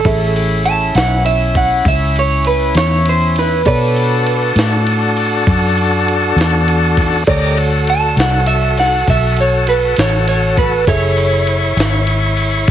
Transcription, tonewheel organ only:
0.05 3.62 C#4 medium
0.05 3.62 E4 medium
3.66 7.24 D4 medium
3.66 7.24 F#4 medium
3.66 7.23 A4 medium
7.29 7.58 G4 medium
7.29 7.58 A#4 medium
7.29 7.58 D5 medium
7.29 7.58 D#5 medium
7.57 10.85 F#4 medium
7.57 10.85 A4 medium
10.88 12.70 E4 medium
10.88 12.70 C#5 medium

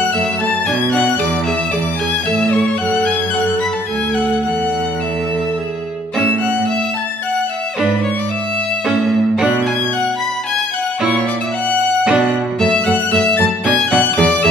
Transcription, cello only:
0.14 0.61 F#2 medium
0.67 1.14 B2 medium
1.20 1.67 E2 loud
1.73 2.20 E2 medium
2.27 2.74 A2 medium
2.80 3.84 F#2 medium
3.89 4.47 D2 medium
4.45 5.94 E2 medium
6.15 6.60 A2 medium
7.77 8.22 G#2 medium
8.85 9.30 A2 medium
9.39 9.84 B2 medium
11.00 11.45 A#2 medium
12.07 12.51 B2 medium
12.60 12.68 F#2 loud
12.86 12.94 F#2 loud
13.13 13.21 F#2 medium
13.39 13.47 F#2 loud
13.65 13.73 B2 loud
13.92 14.00 B2 loud
14.18 14.26 E2 loud
14.45 14.51 E2 loud

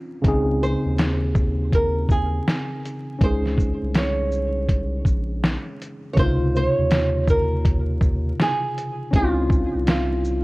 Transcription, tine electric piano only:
0.00 0.20 C4 soft
0.00 0.19 C#4 medium
0.00 0.21 D#4 soft
0.00 0.22 F4 medium
0.22 3.15 C#3 medium
0.22 3.16 C4 medium
0.26 3.18 D#4 medium
0.26 3.19 G#4 medium
3.19 6.13 G#3 medium
3.19 6.12 C#4 medium
3.23 6.14 D#4 soft
3.23 6.15 G#4 medium
6.15 9.09 C3 medium
6.15 9.08 C#3 medium
6.19 9.10 D#4 medium
6.19 9.11 F4 medium
9.11 10.44 C4 medium
9.11 10.44 C#4 medium
9.15 10.44 D#4 medium
9.15 9.24 E4 medium
9.24 10.44 F4 medium

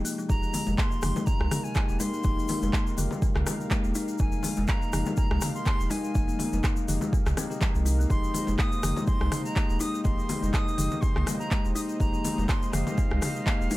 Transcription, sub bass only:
0.30 0.40 F1 loud
0.68 0.76 F1 medium
1.03 1.13 F1 medium
1.40 1.49 C2 medium
1.89 1.98 D#1 medium
2.24 2.35 F1 loud
2.63 2.71 F1 medium
2.98 3.08 F1 medium
3.36 3.44 C2 medium
3.85 3.93 D#1 medium
4.20 4.30 F1 loud
4.58 4.66 F1 medium
4.93 5.04 F1 medium
5.31 5.39 C2 medium
5.80 5.88 D#1 medium
6.15 6.26 F1 loud
6.53 6.61 F1 medium
6.89 6.99 F1 medium
7.26 7.34 C2 medium
7.75 8.06 C2 loud
8.10 8.21 F1 loud
8.48 8.57 F1 medium
8.84 8.94 F1 medium
9.21 9.30 C2 loud
9.70 9.79 D#1 medium
10.05 10.16 F1 loud
10.43 10.51 F1 medium
10.78 10.89 F1 medium
11.16 11.25 C2 medium
11.65 11.74 D#1 medium
12.00 12.11 F1 loud
12.38 12.47 F1 medium
12.74 12.84 F1 medium
13.12 13.20 C2 medium
13.60 13.69 D#1 medium

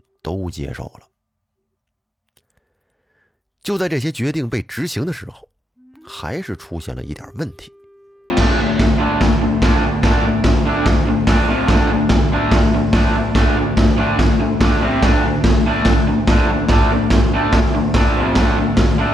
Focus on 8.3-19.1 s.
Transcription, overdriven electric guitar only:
8.40 8.59 D3 medium
8.40 8.59 A3 medium
8.40 8.59 D4 loud
8.60 8.78 D3 medium
8.60 8.78 A3 medium
8.80 8.97 D3 medium
8.80 8.98 A3 medium
8.98 9.19 D3 medium
8.98 9.19 A3 loud
8.98 9.20 D4 loud
9.21 9.39 D3 medium
9.21 9.40 A3 medium
9.41 9.60 D3 medium
9.41 9.60 A3 medium
9.62 9.81 D3 medium
9.62 9.82 A3 medium
9.62 9.82 D4 loud
9.82 10.01 D3 medium
9.82 10.02 A3 medium
10.03 10.23 D3 medium
10.03 10.23 A3 medium
10.03 10.24 D4 loud
10.24 10.43 D3 medium
10.24 10.43 A3 medium
10.45 10.64 D3 medium
10.45 10.64 A3 medium
10.66 10.85 D3 medium
10.66 10.86 A3 medium
10.66 10.86 D4 medium
10.86 11.05 D3 medium
10.86 11.05 A3 medium
11.08 11.26 D3 medium
11.08 11.26 A3 medium
11.27 11.47 D3 medium
11.27 11.48 A3 medium
11.27 11.48 D4 loud
11.48 11.68 F2 medium
11.48 11.67 C3 medium
11.48 11.68 F3 loud
11.68 11.88 D3 medium
11.68 11.89 A3 medium
11.68 11.89 D4 loud
11.90 12.09 D3 medium
11.90 12.09 A3 medium
12.11 12.30 D3 medium
12.11 12.30 A3 medium
12.32 12.51 D3 medium
12.32 12.52 A3 medium
12.32 12.52 D4 loud
12.53 12.71 D3 medium
12.53 12.72 A3 medium
12.74 12.92 D3 medium
12.74 12.92 A3 medium
12.94 13.14 D3 medium
12.94 13.14 A3 medium
12.94 13.14 D4 loud
13.15 13.34 D3 medium
13.15 13.34 A3 medium
13.35 13.55 D3 medium
13.35 13.56 A3 loud
13.35 13.56 D4 loud
13.57 13.76 D3 medium
13.57 13.76 A3 medium
13.79 13.96 D3 medium
13.79 13.97 A3 medium
13.97 14.17 D3 medium
13.97 14.18 A3 medium
13.97 14.18 D4 loud
14.19 14.38 D3 medium
14.19 14.38 A3 loud
14.39 14.58 D3 medium
14.39 14.59 A3 medium
14.60 14.80 D3 medium
14.60 14.81 A3 medium
14.60 14.81 D4 medium
14.80 15.01 C3 medium
14.80 15.01 G3 medium
14.80 15.02 C4 medium
15.02 15.22 D3 medium
15.02 15.22 A3 medium
15.02 15.23 D4 loud
15.24 15.42 D3 medium
15.24 15.42 A3 medium
15.44 15.63 D3 medium
15.44 15.63 A3 medium
15.66 15.85 D3 medium
15.66 15.85 A3 medium
15.66 15.86 D4 loud
15.87 16.05 D3 medium
15.87 16.05 A3 medium
16.07 16.26 D3 medium
16.07 16.26 A3 medium
16.29 16.48 D3 medium
16.29 16.48 A3 medium
16.29 16.48 D4 loud
16.49 16.68 D3 medium
16.49 16.68 A3 medium
16.70 16.89 D3 medium
16.70 16.89 A3 loud
16.70 16.90 D4 loud
16.92 17.10 D3 medium
16.92 17.10 A3 medium
17.13 17.31 D3 medium
17.13 17.31 A3 medium
17.34 17.52 D3 medium
17.34 17.53 A3 medium
17.34 17.53 D4 medium
17.56 17.73 D3 medium
17.56 17.73 A3 medium
17.74 17.93 D3 medium
17.74 17.93 A3 medium
17.96 18.15 D3 medium
17.96 18.15 A3 medium
17.96 18.15 D4 loud
18.16 18.36 F2 medium
18.16 18.35 C3 medium
18.16 18.36 F3 medium
18.36 18.56 D3 loud
18.36 18.56 A3 loud
18.36 18.57 D4 loud
18.58 18.76 D3 medium
18.58 18.77 A3 medium
18.78 18.97 D3 medium
18.78 18.97 A3 medium
18.98 19.14 D3 medium
18.98 19.14 A3 medium
18.98 19.14 D4 loud

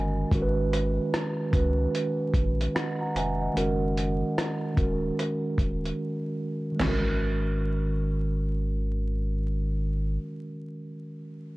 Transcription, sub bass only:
0.00 0.25 G1 medium
0.32 0.99 G#1 loud
1.53 1.87 C#2 loud
2.34 2.68 A#1 medium
3.15 3.49 F1 medium
3.56 4.23 F#1 loud
4.77 5.11 D#1 loud
5.58 5.92 D#1 medium
6.80 10.18 G#1 medium

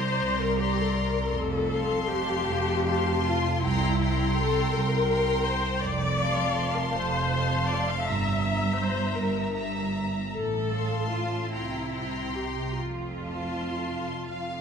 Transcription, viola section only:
0.00 0.40 C5 medium
0.41 0.59 A#4 medium
0.57 0.77 G4 medium
0.77 0.96 A4 medium
0.96 1.33 A#4 medium
1.33 2.10 A4 medium
2.09 3.25 G4 medium
3.25 3.64 F4 medium
3.64 4.38 E4 medium
4.39 4.74 A4 medium
4.75 5.47 A#4 medium
5.46 5.83 C5 medium
5.83 6.76 D5 loud
6.76 6.94 A#4 medium
6.95 7.67 C5 medium
7.69 7.87 D5 medium
7.89 8.06 F5 medium
8.05 8.77 E5 medium
8.78 9.15 C5 medium
9.16 9.54 A#4 medium
10.34 11.08 A4 medium
11.12 11.52 F4 medium
11.53 12.36 E4 medium
12.35 12.79 G4 medium
12.78 14.61 F4 medium

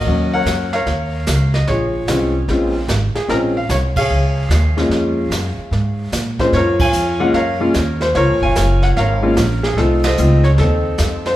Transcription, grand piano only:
0.00 0.33 A#4 medium
0.00 0.34 D#5 medium
0.07 0.68 F#3 medium
0.07 0.68 A#3 medium
0.07 0.68 C#4 medium
0.07 0.68 F#4 medium
0.34 0.73 A#4 medium
0.34 0.73 C#5 medium
0.34 0.75 F#5 loud
0.73 1.51 A#4 medium
0.73 1.51 C#5 medium
0.73 1.56 F5 loud
1.54 1.67 D#5 medium
1.68 2.09 F4 medium
1.68 2.46 G#4 medium
1.68 2.45 C#5 medium
2.09 2.32 G#3 medium
2.09 2.32 C4 medium
2.09 2.33 C#4 medium
2.09 2.33 F4 medium
2.49 2.73 G#3 medium
2.49 2.73 C4 medium
2.49 2.73 C#4 medium
2.49 2.73 F4 medium
3.16 3.30 G#4 medium
3.28 3.53 G#3 medium
3.28 3.53 C4 medium
3.28 3.53 C#4 medium
3.28 3.53 F4 medium
3.28 3.36 A#4 medium
3.57 3.70 F5 medium
3.71 3.76 C#5 medium
3.97 6.10 G#4 medium
3.97 6.10 C#5 medium
3.97 6.09 F5 loud
4.77 5.29 G#3 medium
4.77 5.29 A#3 medium
4.77 5.29 C#4 medium
4.77 5.29 F4 medium
6.40 6.52 G#3 medium
6.40 6.52 A#3 medium
6.40 6.53 C#4 medium
6.40 6.53 F4 medium
6.40 6.54 C5 medium
6.54 7.19 F4 medium
6.54 7.32 A#4 medium
6.54 6.81 C#5 loud
6.81 7.35 C#5 medium
6.81 7.33 F5 medium
6.81 7.22 G#5 loud
7.20 7.33 G#3 medium
7.20 7.33 A#3 medium
7.20 7.33 C#4 medium
7.20 7.33 F4 medium
7.20 7.33 F#5 medium
7.34 8.12 A#4 medium
7.34 8.12 C#5 medium
7.34 7.72 F5 loud
7.60 7.73 G#3 medium
7.60 7.73 A#3 medium
7.60 7.73 C#4 medium
7.60 7.74 F4 medium
8.02 8.16 C5 medium
8.16 8.93 F4 medium
8.16 8.93 A#4 medium
8.16 8.42 C#5 loud
8.43 8.97 C#5 medium
8.43 8.95 F5 medium
8.43 8.84 G#5 loud
8.83 8.88 F#5 medium
8.97 9.75 A#4 medium
8.97 9.75 C#5 medium
8.97 9.34 F5 loud
9.22 9.35 G#3 medium
9.22 9.35 A#3 medium
9.22 9.36 C#4 medium
9.22 9.36 F4 medium
9.63 9.77 G#4 medium
9.77 10.01 A3 medium
9.77 10.02 C4 medium
9.77 10.02 D#4 medium
9.77 10.02 F4 medium
9.77 10.04 A4 medium
10.04 10.58 A4 medium
10.04 10.82 C5 medium
10.04 10.46 D#5 medium
10.18 10.42 A3 medium
10.18 10.43 C4 medium
10.18 10.43 D#4 medium
10.18 10.43 F4 medium
10.44 10.49 C#5 medium
10.59 11.36 C4 medium
10.59 11.36 D#4 medium
10.59 11.28 A4 medium
11.27 11.36 C5 medium

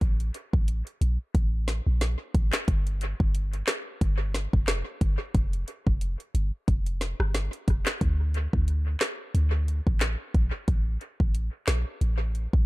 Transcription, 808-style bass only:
0.01 0.31 A1 loud
0.53 0.83 A1 medium
1.01 1.18 A#1 medium
1.35 1.81 A1 loud
1.87 2.16 A#1 loud
2.35 2.51 A1 medium
2.68 3.14 G1 loud
3.20 3.63 G1 loud
4.01 4.47 G1 loud
4.53 4.83 F1 medium
5.01 5.18 G1 loud
5.35 5.64 F1 loud
5.87 6.16 F1 medium
6.35 6.51 G1 loud
6.68 7.14 F1 loud
7.20 7.49 G1 medium
7.68 7.84 F1 medium
8.01 8.47 D2 loud
8.53 8.96 D2 loud
9.35 9.81 D2 loud
9.87 10.16 A1 medium
10.34 10.51 A#1 medium
10.68 10.98 A1 loud
11.20 11.50 A1 medium
11.68 11.85 A#1 medium
12.01 12.47 A1 loud
12.53 12.66 A#1 medium

